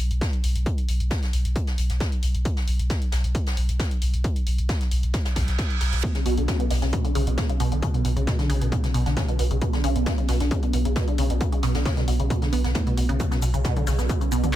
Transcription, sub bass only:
0.00 0.10 B1 loud
0.11 0.21 B1 medium
0.44 0.55 B1 loud
0.55 0.66 B1 medium
0.88 1.00 B1 loud
1.00 1.11 B1 medium
1.33 1.44 B1 loud
1.45 1.55 B1 medium
1.78 1.89 B1 loud
1.90 2.00 B1 medium
2.23 2.34 B1 loud
2.35 2.45 B1 medium
2.68 2.79 B1 loud
2.79 2.90 B1 medium
3.12 3.23 B1 medium
3.24 3.35 B1 medium
3.57 3.68 B1 loud
3.69 3.79 B1 medium
4.02 4.13 B1 loud
4.14 4.24 B1 medium
4.47 4.58 B1 loud
4.58 4.69 B1 medium
4.91 5.03 B1 loud
5.03 5.14 B1 medium
5.36 5.47 B1 loud
5.48 5.58 B1 medium
5.81 5.92 B1 loud
5.93 6.03 B1 medium
6.26 6.37 B1 loud
6.38 6.48 B1 medium
6.71 6.82 B1 loud
6.82 6.93 B1 medium
7.15 7.26 B1 loud
7.27 7.38 B1 medium
7.60 7.71 B1 loud
7.72 7.82 B1 medium
8.05 8.16 B1 loud
8.17 8.27 B1 medium
8.50 8.61 B1 loud
8.61 8.72 B1 medium
8.94 9.06 B1 loud
9.06 9.17 B1 medium
9.39 9.50 B1 loud
9.51 9.61 B1 medium
9.84 9.95 B1 loud
9.96 10.06 B1 medium
10.29 10.40 B1 loud
10.40 10.51 B1 medium
10.73 10.85 B1 loud
10.85 10.96 B1 medium
11.18 11.29 B1 loud
11.30 11.41 B1 medium
11.63 11.74 B1 loud
11.75 11.85 B1 medium
12.08 12.19 B1 loud
12.20 12.30 B1 medium
12.53 12.64 B1 loud
12.64 12.75 B1 medium
12.97 13.09 B1 medium
13.09 13.20 B1 medium
13.42 13.53 B1 loud
13.54 13.64 B1 medium
13.87 13.98 B1 loud
13.99 14.09 B1 medium
14.32 14.43 B1 loud
14.44 14.54 B1 medium

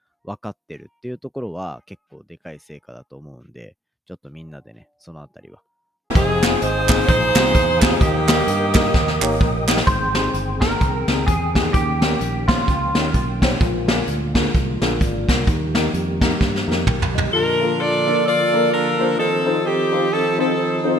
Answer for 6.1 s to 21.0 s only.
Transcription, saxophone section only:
6.15 7.05 C4 medium
6.15 6.61 D#4 medium
6.15 6.59 G#4 loud
6.62 7.06 D#4 medium
6.62 7.07 G#4 medium
6.62 7.06 C5 loud
7.07 7.97 D#4 medium
7.07 7.80 G#4 medium
7.07 7.78 C5 loud
7.81 8.01 G#4 medium
7.99 9.36 A#3 medium
7.99 9.36 D#4 medium
7.99 9.40 G4 medium
17.33 18.22 D4 medium
17.33 17.79 F4 medium
17.33 17.77 A#4 loud
17.80 18.25 F4 medium
17.80 18.25 A4 medium
17.80 18.25 D5 loud
18.26 18.70 F4 medium
18.26 19.15 A4 medium
18.26 18.69 D5 loud
18.71 19.15 D4 medium
18.71 19.15 F4 medium
18.71 19.15 A#4 medium
19.18 19.63 C4 medium
19.18 19.64 D#4 medium
19.18 19.62 A4 medium
19.65 20.10 C4 medium
19.65 20.10 D#4 medium
19.65 20.11 G4 medium
20.12 20.38 C4 medium
20.12 20.38 D#4 medium
20.12 20.38 A4 medium
20.39 20.99 C4 medium
20.39 20.99 D#4 medium
20.39 20.82 A4 medium

